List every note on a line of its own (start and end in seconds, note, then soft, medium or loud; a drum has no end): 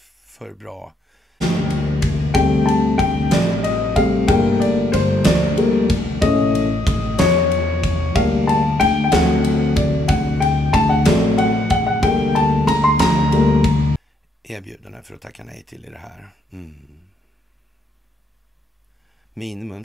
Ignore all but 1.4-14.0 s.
1.40 2.31 D2 medium
1.40 2.31 G3 medium
1.40 2.31 A#3 soft
1.40 2.31 D4 medium
1.40 1.66 G5 medium
1.70 ride soft
2.02 kick medium
2.02 ride medium
2.34 2.96 D2 loud
2.34 3.95 G3 medium
2.34 3.95 A3 soft
2.34 3.96 C4 medium
2.34 2.68 G5 medium
2.34 kick loud
2.34 ride medium
2.66 2.96 A5 medium
2.66 ride soft
2.98 3.30 D2 loud
2.98 3.32 G5 medium
2.98 kick medium
2.98 ride medium
3.31 4.24 A1 medium
3.31 3.65 D5 medium
3.31 snare loud
3.31 ride medium
3.63 3.94 D#5 medium
3.63 ride soft
3.96 4.25 G3 medium
3.96 4.26 A3 soft
3.96 4.26 C4 medium
3.96 4.29 F5 medium
3.96 kick medium
3.96 ride medium
4.28 4.89 G1 medium
4.28 5.56 G3 soft
4.28 5.56 A3 soft
4.28 5.57 A#3 medium
4.28 4.61 G5 medium
4.28 kick loud
4.28 ride medium
4.60 4.94 D5 medium
4.60 ride soft
4.92 5.24 G1 loud
4.92 5.26 C5 medium
4.92 ride medium
5.24 6.18 D2 loud
5.24 5.94 D5 medium
5.24 snare loud
5.24 ride medium
5.57 5.87 G3 medium
5.57 5.87 A3 soft
5.57 5.87 A#3 medium
5.57 ride soft
5.90 kick medium
5.90 ride medium
6.21 6.83 A1 loud
6.21 6.65 E3 medium
6.21 6.65 A3 soft
6.21 6.65 C#4 medium
6.21 7.21 D#5 medium
6.21 kick loud
6.21 ride medium
6.55 ride soft
6.87 7.17 A1 medium
6.87 kick loud
6.87 ride medium
7.19 8.12 E2 loud
7.19 8.18 C#5 medium
7.19 snare loud
7.19 ride medium
7.52 ride soft
7.83 kick medium
7.83 ride medium
8.15 8.76 D2 loud
8.15 8.58 G3 soft
8.15 8.59 A#3 soft
8.15 8.59 D4 medium
8.15 8.49 F5 medium
8.15 kick loud
8.15 ride medium
8.47 8.81 A5 medium
8.47 ride soft
8.80 9.11 D2 loud
8.80 9.02 G5 loud
8.80 ride medium
9.04 9.12 G5 medium
9.12 10.05 D2 loud
9.12 11.02 F#3 medium
9.12 11.02 A3 soft
9.12 11.03 C4 medium
9.12 9.73 F#5 medium
9.12 snare loud
9.12 ride medium
9.44 ride soft
9.76 10.10 D5 medium
9.76 kick medium
9.76 ride medium
10.08 10.70 D2 loud
10.08 10.42 F#5 medium
10.08 kick loud
10.08 ride medium
10.40 10.74 G5 medium
10.40 ride soft
10.73 11.04 D2 loud
10.73 10.90 A5 loud
10.73 kick medium
10.73 ride medium
10.89 11.05 F#5 medium
11.05 11.99 A1 loud
11.05 11.49 F#3 medium
11.05 11.49 A3 medium
11.05 11.49 C4 medium
11.05 11.39 D5 medium
11.05 snare loud
11.05 ride medium
11.38 11.69 F#5 medium
11.38 ride soft
11.70 11.85 F#5 medium
11.70 kick medium
11.70 ride soft
11.86 12.03 F#5 medium
12.03 12.63 D2 loud
12.03 12.96 G3 soft
12.03 12.96 A3 soft
12.03 12.97 A#3 medium
12.03 12.36 G5 loud
12.03 kick loud
12.03 ride medium
12.35 12.68 A5 medium
12.35 ride soft
12.67 12.98 D2 loud
12.67 12.84 A#5 loud
12.67 ride medium
12.84 13.00 C6 loud
12.99 13.92 D2 loud
12.99 13.69 A#5 loud
12.99 snare loud
12.99 ride medium
13.32 13.61 G3 soft
13.32 13.62 A3 soft
13.32 13.62 A#3 medium
13.32 ride soft
13.64 kick medium
13.64 ride medium